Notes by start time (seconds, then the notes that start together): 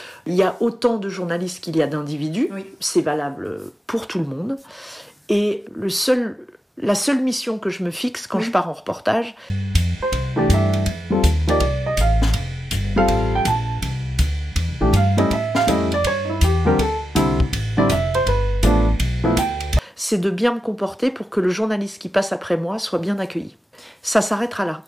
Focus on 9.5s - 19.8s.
Already playing: G2
9.75 F2, kick, hi-hat pedal, ride
10.00 C5, muted upright bass stroke
10.12 C2, kick, ride
10.36 E3 A3 D4 G4 D5
10.49 G2, kick, hi-hat pedal, ride
10.54 E5
10.73 ride
10.86 F2, kick, ride
11.10 G3 C4 F4 A4
11.24 D#2, kick, hi-hat pedal, ride
11.47 F3 A#3 D#4 G4 D5, ride
11.60 C2, kick, ride
11.86 D#5
11.97 A1 F5, kick, hi-hat pedal, ride
12.22 snare
12.33 F1, kick, ride
12.71 G1, kick, hi-hat pedal, ride
12.96 G3 C4 F4 A4 F5
13.08 A1, kick, ride
13.35 G5
13.45 A#1 A5, kick, hi-hat pedal, ride
13.82 C2, kick, ride
14.19 D2, kick, hi-hat pedal, ride
14.56 E2, kick, ride
14.69 C2
14.81 A#1 E3 A3 D4 G4
14.93 G2 F5, kick, hi-hat pedal, ride
15.17 G3 A3 C#4 E4 D#5, ride
15.30 A2 E5, kick, ride
15.55 F5, snare
15.67 F2 G3 A3 C#4 E4 D#5, kick, hi-hat pedal, ride
15.92 D5, ride
16.04 G2 C#5, kick, ride
16.25 D#4
16.29 E4
16.41 E2 G4, kick, hi-hat pedal, ride
16.65 D3 G3 C4 G4 A#4
16.79 D2 A4, kick, ride
17.15 C2 D3 G3 C4 E4, kick, hi-hat pedal, ride
17.40 kick
17.53 A1, kick, ride
17.77 D3 G3 C4 E4 D5
17.89 F1 E5, kick, hi-hat pedal, ride
18.14 C5, ride
18.26 G1 B4, kick, ride
18.63 A1 F3 A3 B3 D4, kick, hi-hat pedal, ride
19.00 B1, kick, ride
19.24 F3 A3 B3 E4
19.37 D2 G5, kick, hi-hat pedal, ride
19.60 ride
19.73 C2, kick, ride